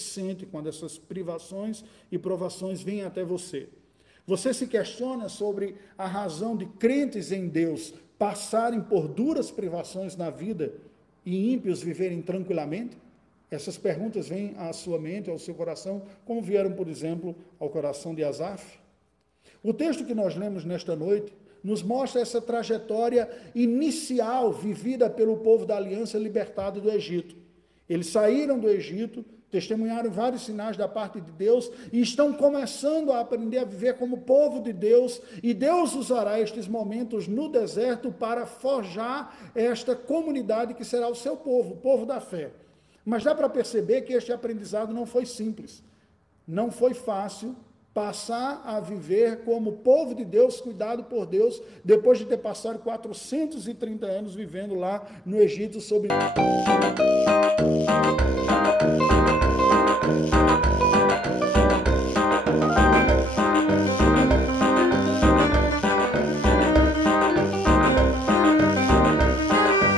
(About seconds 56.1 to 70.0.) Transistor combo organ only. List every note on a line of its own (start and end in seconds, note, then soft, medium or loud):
56.10 56.27 D4 medium
56.10 56.27 G4 medium
56.10 56.27 B4 medium
56.67 56.88 D4 medium
56.67 56.88 G4 medium
56.67 56.88 B4 medium
57.26 57.48 D#4 medium
57.26 57.48 G4 medium
57.26 57.49 C5 medium
57.87 58.09 D#4 medium
57.87 58.10 G4 medium
57.87 58.10 C5 medium
58.48 58.70 D#4 medium
58.48 58.70 G4 medium
58.48 58.71 C5 medium
59.09 59.31 D#4 medium
59.09 59.31 G4 medium
59.09 59.31 C5 medium
59.70 59.92 D#4 medium
59.70 59.92 G4 medium
59.70 59.93 C5 medium
60.32 60.54 D#4 medium
60.32 60.54 G4 medium
60.32 60.54 C5 medium
60.92 61.14 D4 medium
60.92 61.15 G4 medium
60.92 61.15 B4 medium
61.54 61.76 D4 medium
61.54 61.76 G4 medium
61.54 61.76 B4 medium
62.15 62.37 D#4 medium
62.15 62.37 G4 medium
62.15 62.38 C5 medium
62.61 62.69 D#5 medium
62.69 62.77 F5 medium
62.76 62.98 D#4 medium
62.76 62.98 G4 medium
62.76 62.98 C5 medium
62.76 63.05 G5 medium
63.37 63.59 D#4 medium
63.37 63.60 G4 medium
63.37 63.60 C5 medium
63.99 64.21 D#4 medium
63.99 64.21 G4 medium
63.99 64.21 C5 medium
64.61 64.82 D#4 medium
64.61 64.83 G4 medium
64.61 64.83 C5 medium
65.22 65.44 D#4 medium
65.22 65.44 G4 medium
65.22 65.44 C5 medium
65.83 66.05 D4 medium
65.83 66.05 G4 medium
65.83 66.05 B4 medium
66.43 66.66 D4 medium
66.43 66.66 G4 medium
66.43 66.66 B4 medium
67.05 67.27 D#4 medium
67.05 67.27 G4 medium
67.05 67.27 C5 medium
67.65 67.88 D#4 medium
67.65 67.88 G4 medium
67.65 67.88 C5 medium
68.28 68.49 D#4 medium
68.28 68.49 G4 medium
68.28 68.50 C5 medium
68.88 69.10 D#4 medium
68.88 69.11 G4 medium
68.88 69.11 C5 medium
69.50 69.72 D#4 medium
69.50 69.72 G4 medium
69.50 69.72 C5 medium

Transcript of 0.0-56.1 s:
sente quando essas privações e provações vêm até você? Você se questiona sobre a razão de crentes em Deus passarem por duras privações na vida e ímpios viverem tranquilamente? Essas perguntas vêm à sua mente, ao seu coração, como vieram, por exemplo, ao coração de Asaf. O texto que nós lemos nesta noite nos mostra essa trajetória inicial vivida pelo povo da aliança libertado do Egito. Eles saíram do Egito, testemunharam vários sinais da parte de Deus e estão começando a aprender a viver como povo de Deus, e Deus usará estes momentos no deserto para forjar esta comunidade que será o seu povo, o povo da fé. Mas dá para perceber que este aprendizado não foi simples, não foi fácil passar a viver como povo de Deus, cuidado por Deus, depois de ter passado 430 anos vivendo lá no Egito sob